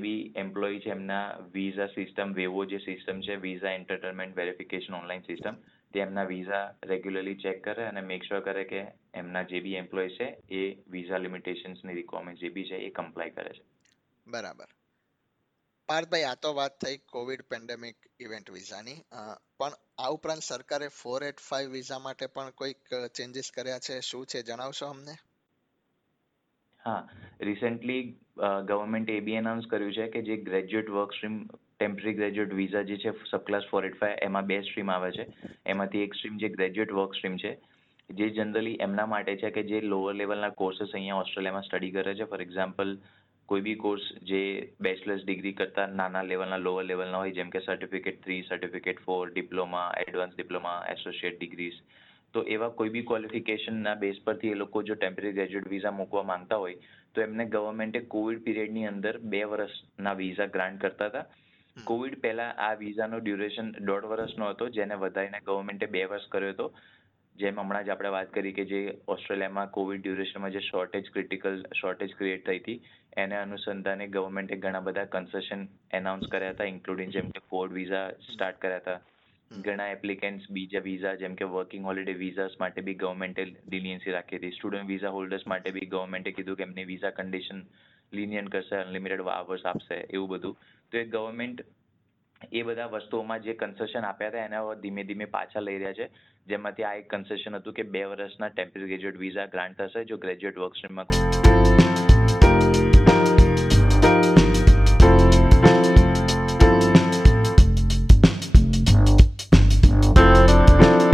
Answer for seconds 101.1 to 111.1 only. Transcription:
Already playing: F1 F3 C4 E4 A4
101.12 closed hi-hat
101.32 closed hi-hat
101.43 G1 F3 C4 E4 A4, kick, closed hi-hat
101.65 closed hi-hat
101.79 snare
101.96 closed hi-hat
102.09 A1, kick, closed hi-hat
102.28 closed hi-hat
102.41 F1 F3 D#4 G4 A#4, kick, closed hi-hat
102.61 closed hi-hat
102.74 closed hi-hat
102.93 G1, kick, closed hi-hat
103.06 F3 D#4 G4 A#4, snare
103.26 closed hi-hat
103.38 F1, kick, closed hi-hat
103.57 closed hi-hat
103.70 G1, closed hi-hat
103.90 closed hi-hat
104.02 F3 D#4 G4 A#4, closed hi-hat
104.23 closed hi-hat
104.36 G1, snare
104.54 closed hi-hat
104.67 G1, kick, closed hi-hat
104.86 closed hi-hat
105.00 F1 F3 C4 E4 A4, kick, closed hi-hat
105.19 closed hi-hat
105.32 closed hi-hat
105.51 E1, kick, closed hi-hat
105.62 F3 C4 E4 A4, snare
105.84 closed hi-hat
105.96 F1, kick, closed hi-hat
106.15 closed hi-hat
106.28 closed hi-hat
106.48 closed hi-hat
106.60 G1 F3 C4 E4 A4, kick, closed hi-hat
106.81 closed hi-hat
106.95 snare
107.12 closed hi-hat
107.25 A1, kick, closed hi-hat
107.45 closed hi-hat
107.58 F1, kick, closed hi-hat
107.77 closed hi-hat
107.90 closed hi-hat
108.09 G1, kick, closed hi-hat
108.24 snare
108.42 closed hi-hat
108.55 F1, kick, closed hi-hat
108.73 closed hi-hat
108.86 G1, closed hi-hat
109.07 closed hi-hat
109.18 kick, closed hi-hat
109.39 closed hi-hat
109.52 G1, snare
109.70 closed hi-hat
109.83 G1, kick, closed hi-hat
110.03 closed hi-hat
110.16 F1 F3 C4 E4 A4, kick, closed hi-hat
110.35 closed hi-hat
110.48 D4, closed hi-hat
110.67 E1, kick, closed hi-hat
110.79 F3 C4 E4 A4, snare
111.00 closed hi-hat

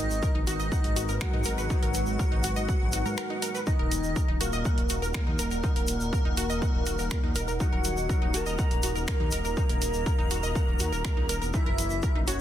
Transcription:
Already playing: G#3 D#4 A#4 B4 D#5
0.10 G#1, shaker
0.22 A#4, kick, shaker
0.35 G#1 D#4
0.47 G#1 D#4 F#4 D#5, open hi-hat, shaker
0.60 G#1 D#5, shaker
0.72 F#5, kick, shaker
0.84 G#1, open hi-hat
0.96 G#1 F#4, open hi-hat, shaker
1.09 G#1 A#4, shaker
1.21 F#4 A#4 F#5, finger snap, kick, shaker
1.33 G#2 D#4
1.44 G#1 A#4, open hi-hat, shaker
1.58 G#1 B4, shaker
1.70 D#4, kick, shaker
1.83 G#1 A#4, open hi-hat
1.94 G#1, open hi-hat, shaker
2.06 G#1, shaker
2.19 A#4, kick, shaker
2.32 G#1 D#4
2.44 G#1 F#4, open hi-hat, shaker
2.56 G#1 D#5, shaker
2.69 F#5, kick, shaker
2.81 G#1
2.92 G#1 F#4, open hi-hat, shaker
3.06 G#2 A#4, shaker
3.17 A#4, finger snap, shaker
3.30 D#4
3.42 A#4, open hi-hat, shaker
3.55 B4, shaker
3.67 D#4 D#5 F#5, kick, shaker
3.79 D#1 A#4
3.91 D#1, open hi-hat, shaker
4.04 D#1, shaker
4.16 A#4, kick, shaker
4.28 D#1 D#4
4.41 D#1 A#3 F#4 A#4, open hi-hat, shaker
4.53 D#1 D#5, shaker
4.65 F#5, kick, shaker
4.78 D#1, open hi-hat
4.89 D#1 F#4, open hi-hat, shaker
5.02 D#1 A#4, shaker
5.13 A#3 A#4, finger snap, kick, shaker
5.27 D#2 D#4
5.39 D#1 A#4, open hi-hat, shaker
5.51 D#1 A#4, shaker
5.63 D#4, kick, shaker
5.76 D#1 A#4, open hi-hat
5.87 D#1, open hi-hat, shaker
6.00 D#1, shaker
6.13 A#4, kick, shaker
6.25 D#1 D#4
6.37 D#1 F#4, open hi-hat, shaker
6.50 D#1 D#5, shaker
6.62 F#5, kick, shaker
6.74 D#1
6.86 D#1 F#4, open hi-hat, shaker
6.99 D#1 A#4, shaker
7.11 A#4, finger snap, kick, shaker
7.23 D#2 D#4
7.35 D#1 A#4, open hi-hat, shaker
7.48 D#1 A#4, shaker
7.60 D#4 F#4 F#5, kick, shaker
7.73 D#1 A#4
7.84 D#1, open hi-hat, shaker
7.97 D#1, shaker
8.09 A#4, kick, shaker
8.22 D#1 D#4
8.34 D#1 F#4 A#4 A#5, open hi-hat, shaker
8.46 D#1 D#5, shaker
8.58 F#5, kick, shaker
8.71 D#1, open hi-hat
8.83 D#1 F#4, open hi-hat, shaker
8.96 D#1 A#4, shaker
9.07 A#4 A#5, finger snap, kick, shaker
9.20 D#2 D#4
9.31 D#1 A#4, open hi-hat, shaker
9.45 D#1 A#4, shaker
9.57 D#4, kick, shaker
9.69 D#1 A#4, open hi-hat
9.82 D#1, open hi-hat, shaker
9.93 D#1, shaker
10.06 A#4, kick, shaker
10.19 D#1 D#4
10.31 D#1 F#4, open hi-hat, shaker
10.43 D#1 D#5, shaker
10.55 F#5, kick, shaker
10.68 D#1
10.79 D#2 F#4, open hi-hat, shaker
10.92 D#1 A#4, shaker
11.05 A#4, finger snap, kick, shaker
11.17 C#2 D#4
11.29 D#1 A#4, open hi-hat, shaker
11.42 E1 A#4, shaker
11.53 C#4 D#4 E4 F#4 A#4 E5, kick, shaker
11.66 F#1 A#4
11.78 F#1, open hi-hat, shaker
11.90 F#1, shaker
12.02 A#4, kick, shaker
12.15 F#1 D#4
12.27 F#1 C#4 F#4 C#5, open hi-hat, shaker

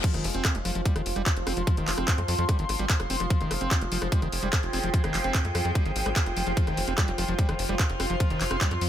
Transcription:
0.04 F3 F4, kick, closed hi-hat, crash
0.14 F1 D#3, cross-stick, closed hi-hat
0.24 F1 F3, open hi-hat
0.30 C5
0.34 F1 C4, closed hi-hat
0.45 kick, cross-stick, clap, closed hi-hat
0.55 F1 F3, closed hi-hat
0.65 F1 F3, cross-stick, open hi-hat
0.75 F1 F3, closed hi-hat
0.85 G3, kick, closed hi-hat
0.96 F1 D#3 C6, cross-stick, closed hi-hat
1.06 F1, open hi-hat
1.16 F1 G3, cross-stick, closed hi-hat
1.26 kick, clap, closed hi-hat
1.37 F1, closed hi-hat
1.47 F1 C4, cross-stick, open hi-hat
1.57 F1 F3, closed hi-hat
1.67 F3, kick, cross-stick, closed hi-hat
1.77 F1 D#3, closed hi-hat
1.88 F1 F3, clap, open hi-hat
1.98 F1 C4, cross-stick, closed hi-hat
2.08 kick, clap, closed hi-hat
2.18 F2 F3, cross-stick, closed hi-hat
2.28 F2 F3, open hi-hat
2.39 F2 F3, closed hi-hat
2.49 G3, kick, cross-stick, closed hi-hat
2.59 G1 D#3, closed hi-hat
2.69 G#1, cross-stick, open hi-hat
2.79 G#1 G3, closed hi-hat
2.90 kick, clap, closed hi-hat
3.00 F1, cross-stick, closed hi-hat
3.10 F1 C4, open hi-hat
3.20 F1 F3, cross-stick, closed hi-hat
3.30 F3 G#4, kick, closed hi-hat
3.41 F1 D#3, closed hi-hat
3.51 F1 F3, cross-stick, open hi-hat
3.61 F1 C4, closed hi-hat
3.71 kick, cross-stick, clap, closed hi-hat
3.81 F1 F3, closed hi-hat
3.92 F1 F3, open hi-hat
4.02 F1 F3, cross-stick, closed hi-hat
4.12 G3, kick, closed hi-hat
4.22 F1 D#3 G5, cross-stick, closed hi-hat
4.32 F1, open hi-hat
4.43 F1 G3, closed hi-hat
4.53 kick, cross-stick, clap, closed hi-hat
4.63 F1, closed hi-hat
4.73 F1 C4, cross-stick, open hi-hat
4.83 F1 F3, closed hi-hat
4.94 F3, kick, closed hi-hat
5.04 F1 D#3, cross-stick, closed hi-hat
5.14 F1 F3, clap, open hi-hat
5.24 F1 C4, cross-stick, closed hi-hat
5.34 kick, clap, closed hi-hat
5.45 F2 F3, closed hi-hat
5.55 F2 F3, cross-stick, open hi-hat
5.65 F2 F3, closed hi-hat
5.75 G3, kick, cross-stick, closed hi-hat
5.86 G1 D#3, closed hi-hat
5.96 G#1, open hi-hat
6.06 G#1 G3, cross-stick, closed hi-hat
6.16 G4, kick, clap, closed hi-hat
6.26 F1, cross-stick, closed hi-hat
6.37 F1 F3, open hi-hat
6.47 F1 F3, closed hi-hat
6.57 F3 F4, kick, closed hi-hat
6.67 F1 D#3, cross-stick, closed hi-hat
6.77 F1 F3, open hi-hat
6.88 F1 C4, closed hi-hat
6.98 G3, kick, cross-stick, clap, closed hi-hat
7.08 F1 F3, closed hi-hat
7.18 F1 F3, cross-stick, open hi-hat
7.28 F1 F3
7.39 G3, kick, closed hi-hat
7.49 F1 D#3 C6, cross-stick, closed hi-hat
7.59 F1, open hi-hat
7.69 F1 G3, cross-stick, closed hi-hat
7.79 kick, clap, closed hi-hat
7.90 F1, closed hi-hat
8.00 F1 C4, cross-stick, open hi-hat
8.10 F1 F3, closed hi-hat
8.20 F3, kick, cross-stick, closed hi-hat
8.30 F1 D#3, closed hi-hat
8.41 F1 F3, clap, open hi-hat
8.51 F1 C4, cross-stick, closed hi-hat
8.61 G3, kick, clap, closed hi-hat
8.71 F2 F3, cross-stick, closed hi-hat
8.81 F2 F3, open hi-hat

